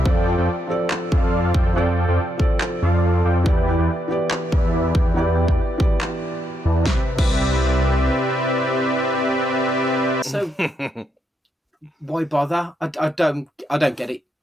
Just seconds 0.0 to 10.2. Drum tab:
CC |----------------|----------------|----------------|----------------|
CP |--------x-------|--------x-------|--------x-------|--------x-------|
SD |----------------|----------------|----------------|----------------|
BD |o---------o---o-|------o---------|o---------o---o-|---o--o---------|

CC |---x------------|----------------|
CP |----------------|----------------|
SD |o---------------|----------------|
BD |o--o------------|----------------|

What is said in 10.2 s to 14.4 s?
So why bother? I, I don't I don't get it.